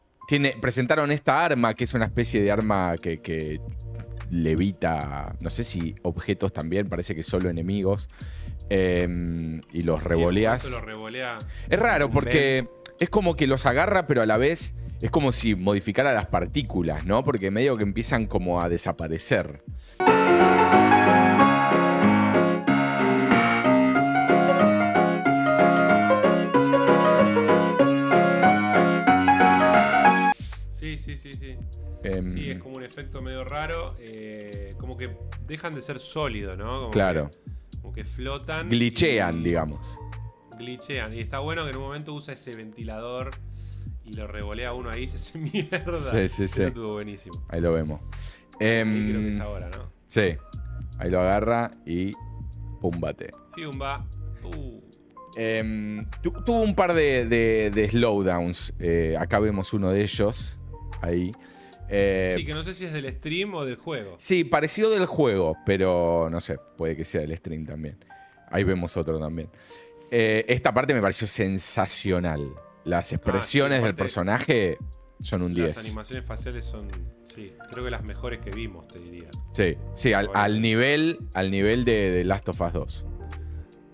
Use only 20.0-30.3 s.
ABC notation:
X:1
M:2/4
L:1/16
Q:"Swing 16ths" 1/4=93
K:Db
V:1 name="Honky-tonk piano"
[=A=a] [Ff] [Gg] [Aa] [Gg] [_A_a]3 | [dad']8- | [dad']4 f2 e2 | f g f d e f g2 |
f e f e f c d2 | _c d c e d B c2 | d2 f2 g2 f2 | g a g e f g a2 |]
V:2 name="Honky-tonk piano" clef=bass
[G,,,G,,]2 [G,D]2 [A,,,A,,]2 [G,A,C]2 | [D,,D,]2 [F,A,D]2 [A,,,A,,]2 [F,A,D]2 | [D,,D,]2 [C,,C,]2 [B,,,B,,]2 [C,,C,]2 | D,2 [F,A,D]2 A,,2 [F,A,D]2 |
D,2 [F,A,D]2 A,,2 [F,A,D]2 | D,2 [F,A,D]2 A,,2 [F,A,D]2 | D,2 [F,A,D]2 A,,2 [F,A,D]2 | G,,2 [G,B,D]2 D,,2 [G,B,D]2 |]